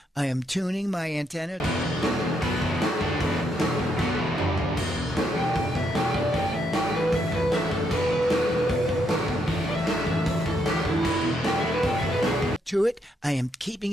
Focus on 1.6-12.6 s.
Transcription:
<<
  \new Staff \with { instrumentName = "Lead electric guitar" } { \time 4/4 \key a \major \tempo 4 = 153 r1 | r1 | r4. g''4 e''8 g''8 d''8 | g''8 e''8 g''8 b'8 e''8 b'8 e''8 a'8 |
b'8 b'2. r8 | r8 e''2 a'8 g'8 e'8~ | e'8 r8 \tuplet 3/2 { g''8 e''8 b'8 g''8 e''8 b'8 } gis'8 r8 | }
  \new Staff \with { instrumentName = "Distorted electric guitar" } { \clef bass \time 4/4 \key a \major <e, b, e>8 <e, b,>8 <e, b,>8 <e, b,>8 <b, fis b>8 <e, b, e>8 r8 <d a d'>8 | <e, b, e>8 <e, b,>8 <e, b,>8 <e, b,>8 <b, fis b>8 <e, b, e>8 <g, d g>4 | <e, b, e>8 <e, b,>8 <e, b,>8 <e, b,>8 <e, b,>8 <e, b,>8 <e, b,>8 <e, b,>8 | <a, e a>8 <a, e>8 <a, e>8 <a, e>8 <a, e>8 <a, e>8 <a, e>8 <a, e>8 |
<e, b, e>8 <e, b,>8 <e, b,>8 <e, b,>8 <e, b,>8 <e, b,>8 <e, b,>8 <e, b,>8 | <a, e a>8 <a, e>8 <a, e>8 <a, e>8 <a, e>8 <a, e>8 <a, e>8 <a, e>8 | <e, b, e>8 <e, b,>8 <e, b,>8 <e, b,>8 <e, b,>8 <e, b,>8 <e, b,>8 <e, b,>8 | }
  \new Staff \with { instrumentName = "Distorted electric guitar" } { \clef bass \time 4/4 \key a \major <e, b, e>8 <e, b,>8 <e, b,>8 <e, b,>8 <b, fis b>8 <e, b, e>8 r8 <d a d'>8 | <e, b, e>8 <e, b,>8 <e, b,>8 <e, b,>8 <b, fis b>8 <e, b, e>8 <g, d g>4 | r1 | r1 |
r1 | r1 | <e gis b e'>4. <e gis b e'>2~ <e gis b e'>8 | }
  \new Staff \with { instrumentName = "Overdriven electric guitar" } { \clef bass \time 4/4 \key a \major <e, b, e>8 <e, b,>8 <e, b,>8 <e, b,>8 <b, fis b>8 <e, b, e>8 r8 <d a d'>8 | <e, b, e>8 <e, b,>8 <e, b,>8 <e, b,>8 <b, fis b>8 <e, b, e>8 <g, d g>4 | <e, b, e>8 <e, b,>8 <e, b,>8 <e, b,>8 <e, b,>8 <e, b,>8 <e, b,>8 <e, b,>8 | <a, e a>8 <a, e>8 <a, e>8 <a, e>8 <a, e>8 <a, e>8 <a, e>8 <a, e>8 |
<e, b, e>8 <e, b,>8 <e, b,>8 <e, b,>8 <e, b,>8 <e, b,>8 <e, b,>8 <e, b,>8 | <a, e a>8 <a, e>8 <a, e>8 <a, e>8 <a, e>8 <a, e>8 <a, e>8 <a, e>8 | <e, b, e>8 <e, b,>8 <e, b,>8 <e, b,>8 <e, b,>8 <e, b,>8 <e, b,>8 <e, b,>8 | }
  \new Staff \with { instrumentName = "Picked electric bass" } { \clef bass \time 4/4 \key a \major e,,8 e,,8 e,,8 e,,8 b,,8 e,,8 r8 d,8 | e,,8 e,,8 e,,8 e,,8 b,,8 e,,8 g,,4 | e,,8 e,,8 e,,8 e,,8 e,,8 gis,,8 e,,4 | a,,8 a,,8 a,,8 a,,8 a,,8 cis,8 a,,4 |
e,,8 e,,8 e,,8 e,,8 e,,8 gis,,8 gis,,4 | a,,8 a,,8 a,,8 a,,8 a,,8 cis,8 d,4 | e,,8 e,,8 e,,8 e,,8 e,,8 gis,,8 b,,4 | }
  \new DrumStaff \with { instrumentName = "Drums" } \drummode { \time 4/4 <cymc bd>8. sn16 <hho sn>4 <hho bd>8 bd8 <hho sn>8 bd8 | <hho bd>16 sn8 sn16 <hho sn>8 bd8 <bd sn>4 toml8 tomfh8 | <cymc bd>8. sn16 <hho sn>4 <hho bd>8 bd8 <hho sn>8 bd8 | <hho bd>4 <hho sn>4 <hho bd>8 bd8 <hho sn>8 bd8 |
<cymc bd>8. sn16 <hho sn>4 <hho bd>8 bd8 <hho sn>8 bd8 | <hho bd>16 sn8 sn16 <hho sn>8 bd8 <hho bd>8 bd8 <hho sn>8 bd8 | <cymc bd>4 <hho sn>4 <hho bd>8 bd8 <hho sn>8 bd8 | }
>>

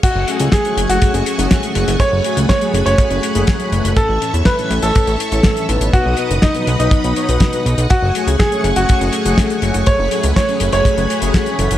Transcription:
<<
  \new Staff \with { instrumentName = "String machine" } { \time 4/4 \key fis \minor \tempo 4 = 122 << { cis'''1 | b''1 | cis'''1 | dis'''1 |
cis'''1 | b''1 | } \\ { <a fis'' gis''>1~ | <a fis'' gis''>1 | <a' cis'' e''>1 | <b' dis'' fis''>1 |
<a gis''>1~ | <a gis''>1 | } >> }
  \new Staff \with { instrumentName = "Grand piano" } { \time 4/4 \key fis \minor fis'8. r16 gis'8 r16 fis'2 r16 | cis''8. r16 cis''8 r16 cis''2 r16 | a'8. r16 b'8 r16 a'2 r16 | fis'8. r16 dis'8 r16 dis'2 r16 |
fis'8. r16 gis'8 r16 fis'2 r16 | cis''8. r16 cis''8 r16 cis''2 r16 | }
  \new Staff \with { instrumentName = "Analog polysynth" } { \time 4/4 \key fis \minor r8 <fis a cis' gis'>16 r8 <fis a cis' gis'>8. <fis a cis' gis'>8. <fis a cis' gis'>8. <fis a cis' gis'>8~ | <fis a cis' gis'>8 <fis a cis' gis'>16 r8 <fis a cis' gis'>8. <fis a cis' gis'>8. <fis a cis' gis'>8. <a, e a cis' a'>8~ | <a, e a cis' a'>8 <a, e a cis' a'>16 r8 <a, e a cis' a'>8. <a, e a cis' a'>8. <a, e a cis' a'>8. <b, fis b dis' b'>8~ | <b, fis b dis' b'>8 <b, fis b dis' b'>16 r8 <b, fis b dis' b'>8. <b, fis b dis' b'>8 <b, fis b dis' cis''>16 <b, fis b dis' b'>8 <b, fis b dis' b'>16 r8 |
r8 <fis a cis' gis'>16 r8 <fis a cis' gis'>8. <fis a cis' gis'>8. <fis a cis' gis'>8. <fis a cis' gis'>8~ | <fis a cis' gis'>8 <fis a cis' gis'>16 r8 <fis a cis' gis'>8. <fis a cis' gis'>8. <fis a cis' gis'>8. <a, e a cis' a'>8 | }
  \new Staff \with { instrumentName = "Analog synth bass" } { \clef bass \time 4/4 \key fis \minor r16 fis,,16 r16 cis,16 r8 fis,,16 fis,,16 r16 fis,,16 r16 fis,,16 r8 fis,,16 fis,,16 | r16 fis,,16 r16 cis,16 r8 fis,,16 fis,,16 r16 fis,,16 r16 fis,,16 r8 fis,,16 fis,,16 | r16 a,,16 r16 e,16 r8 a,,16 a,,16 r16 a,,16 r16 a,,16 r8 a,,16 a,,16 | r16 b,,16 r16 fis,,16 r8 b,,16 b,,16 r16 b,,16 r16 b,,16 r8 b,,16 b,,16 |
r16 fis,,16 r16 cis,16 r8 fis,,16 fis,,16 r16 fis,,16 r16 fis,,16 r8 fis,,16 fis,,16 | r16 fis,,16 r16 cis,16 r8 fis,,16 fis,,16 r16 fis,,16 r16 fis,,16 r8 fis,,16 fis,,16 | }
  \new DrumStaff \with { instrumentName = "Drums" } \drummode { \time 4/4 <cymc hh bd>8 hh16 hh16 <hh bd sn>16 hh16 hh16 hh16 <hh bd>16 hh16 hh16 hh16 <hh bd sn>16 hh16 hh16 hh16 | <hh bd>8 hh16 hh16 <hh bd sn>16 hh16 hh16 hh16 <hh bd>16 hh16 hh16 hh16 <hh bd sn>16 hh16 hh16 hh16 | <hh bd>8 hh16 hh16 <hh bd sn>16 hh16 hh16 hh16 <hh bd>16 hh16 hh16 hh16 <hh bd sn>16 hh16 hh16 hh16 | <hh bd>8 hh16 hh16 <hh bd sn>16 hh16 hh16 hh16 <hh bd>16 hh16 hh16 hh16 <hh bd sn>16 hh16 hh16 hh16 |
<hh bd>8 hh16 hh16 <hh bd sn>16 hh16 hh16 hh16 <hh bd>16 hh16 hh16 hh16 <hh bd sn>16 hh16 hh16 hh16 | <hh bd>8 hh16 hh16 <hh bd sn>16 hh16 hh16 hh16 <hh bd>16 hh16 hh16 hh16 <hh bd sn>16 hh16 hh16 hh16 | }
>>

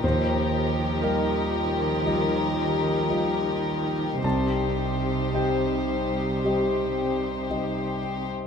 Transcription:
<<
  \new Staff \with { instrumentName = "Violin section" } { \time 4/4 \key c \dorian \tempo 4 = 57 <g' bes'>1 | <g' c''>1 | }
  \new Staff \with { instrumentName = "Grand piano" } { \time 4/4 \key c \dorian << { c''4 bes'4 r2 | a''4 g''2~ g''8 r8 | } \\ { ees,4 <g f' ees''>4 <g f' ees''>4 <g f' ees''>4 | c,4 <g g' ees''>4 <g g' ees''>4 <g g' ees''>4 | } >> }
  \new Staff \with { instrumentName = "Viola section" } { \time 4/4 \key c \dorian <f ees'>1 | <g ees'>1 | }
  \new Staff \with { instrumentName = "Cello section" } { \clef bass \time 4/4 \key c \dorian ees1 | c1 | }
>>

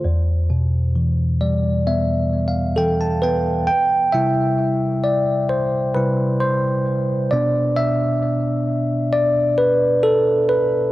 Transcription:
<<
  \new Staff \with { instrumentName = "Tine electric piano" } { \time 4/4 \key c \major \tempo 4 = 66 << { r4. d''8 \tuplet 3/2 { e''4 f''8 } g''16 a''16 g''8 | r1 | r1 | } \\ { r2. a'8 b'8 | g''8 e''4 d''8 c''8 b'8 c''8. r16 | d''8 e''4. d''8 b'8 a'8 b'8 | } >> }
  \new Staff \with { instrumentName = "Tine electric piano" } { \clef bass \time 4/4 \key c \major e,8 b,8 e8 g8 b4 e8 b8 | r8 <c g e'>4. r8 <c g e'>8 r4 | <b, b d'>8 r2. r8 | }
>>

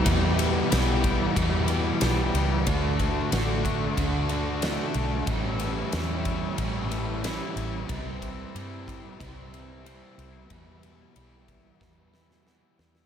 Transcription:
<<
  \new Staff \with { instrumentName = "Overdriven electric guitar" } { \time 4/4 \key e \dorian \tempo 4 = 92 <e g b e'>4 <e g b e'>4 <e g b e'>8 <g b e'>8 <e g b e'>4 | <d a d' fis'>4 <d a d' fis'>4 <d a d' fis'>8 <a d' fis'>8 <d a d' fis'>4 | <a, e g cis' e'>4 <e g cis' e'>4 <a, e g cis' e'>8 <g cis' e'>8 <e g cis' e'>4 | <c g c' e'>4 <c g c' e'>4 <c g c' e'>8 <g c' e'>8 <c g c' e'>4 |
<e g b e'>4 <e g b e'>4 <e g b e'>8 <g b e'>8 <e g b e'>4 | }
  \new Staff \with { instrumentName = "Overdriven electric guitar" } { \time 4/4 \key e \dorian <e, b, e g b g'>8 <e g b g'>8 <e g b g'>8 <e g b g'>8 <e, b, e g b g'>8 <e g b g'>8 <e g b g'>8 <e g b g'>8 | <d a d' fis'>8 <a d' fis'>8 <d a d' fis'>8 <a d' fis'>8 <d a d' fis'>8 <a d' fis'>8 <d a d' fis'>8 <a d' fis'>8 | <a, e g cis' e'>8 <g cis' e'>8 <e g cis' e'>8 <g cis' e'>8 <a, e g cis' e'>8 <g cis' e'>8 <e g cis' e'>8 <g cis' e'>8 | <c e g c' e'>8 <g c' e'>8 <e g c' e'>8 <g c' e'>8 <c e g c' e'>8 <g c' e'>8 <e g c' e'>8 <g c' e'>8 |
<e, b, e g b e'>8 <e g b e'>8 <e g b e'>8 <e g b e'>8 <e, b, e g b e'>8 <e g b e'>8 <e g b e'>8 <e g b e'>8 | }
  \new Staff \with { instrumentName = "Fingered electric bass" } { \clef bass \time 4/4 \key e \dorian e,4 b,,4 e,4 b,,8 cis,8 | d,4 a,,4 d,4. b,,8 | a,,4 e,4 a,,4. a,,8 | c,4 g,4 c,4. c,8 |
e,4 b,,4 e,4. e,8 | }
  \new DrumStaff \with { instrumentName = "Drums" } \drummode { \time 4/4 <bd cymr>8 cymr8 <cymr sn>8 <bd cymr>8 <bd cymr>8 cymr8 <cymr sn>8 cymr8 | <bd cymr>8 <bd cymr>8 <cymr sn>8 <bd cymr>8 <bd cymr>8 cymr8 <cymr sn>8 cymr8 | <bd cymr>8 cymr8 <cymr sn>8 <bd cymr>8 <bd cymr>8 cymr8 <cymr sn>8 cymr8 | <bd cymr>8 <bd cymr>8 cymr8 <bd cymr>8 <bd cymr>8 cymr8 cymr8 cymr8 |
<bd cymr>8 cymr8 cymr8 <bd cymr>8 <bd sn>8 sn16 sn16 sn8 sn16 sn16 | }
>>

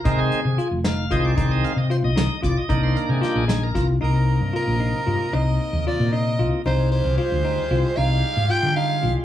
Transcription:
<<
  \new Staff \with { instrumentName = "Soprano saxophone" } { \time 5/8 \key c \minor \tempo 4 = 114 r2 r8 | r2 r8 | r2 r8 | bes'4 bes'4. |
ees''4 d''8 ees''8. r16 | c''8 c''8 c''4. | f''4 g''8 f''8. r16 | }
  \new Staff \with { instrumentName = "Tonewheel organ" } { \time 5/8 \key c \minor bes'16 aes'4 r16 f''8 ees''16 d''16~ | d''16 ees''16 f''16 ees''16 c''16 ees''8. d''16 ees''16~ | ees''16 c''16 bes'16 aes'16 g'16 aes'8 bes'8 r16 | <c bes ees'>2~ <c bes ees'>8~ |
<c bes ees'>2~ <c bes ees'>8 | <g aes f'>2~ <g aes f'>8~ | <g aes f'>2~ <g aes f'>8 | }
  \new Staff \with { instrumentName = "Tonewheel organ" } { \clef bass \time 5/8 \key c \minor <ees aes c'>8 r4. <ees aes c'>8 | <ees aes c'>8 r2 | <ees bes d'>4. r4 | r2 r8 |
r2 r8 | r2 r8 | r2 r8 | }
  \new Staff \with { instrumentName = "Tine electric piano" } { \time 5/8 \key c \minor ees'4 f'8 ees'8 f'8 | ees'4 f'8 ees'8 f'8 | ees'4 f'8 ees'8 f'8 | ees'4 f'8 ees'8 f'8 |
ees'4 f'8 ees'8 f'8 | ees'4 f'8 ees'8 f'8 | ees'4 f'8 ees'8 f'8 | }
  \new Staff \with { instrumentName = "Fretless electric bass" } { \clef bass \time 5/8 \key c \minor c8 r16 c16 r16 f,,8. c,8 | c,8 r16 c8 c,8 r16 c,16 r16 | c,8 r16 c16 r16 bes,,8. c,8 | c,8. g,16 r16 bes,,8 r16 g,16 r16 |
c,8 r16 ees,16 r16 bes,8. c,16 r16 | c,8. c,16 r16 d,8 r16 c,16 r16 | c,8 r16 aes,16 r16 d8. c,16 r16 | }
  \new DrumStaff \with { instrumentName = "Drums" } \drummode { \time 5/8 <hh bd>8 hh8 hh8 <hh sn>8 <hh bd>8 | <hh bd>8 hh8 hh8 <hh sn>8 <hh bd sn>8 | <hh bd>8 hh8 <hh sn>8 <hh sn>8 <hh bd sn>8 | r4. r4 |
r4. r4 | r4. r4 | r4. r4 | }
>>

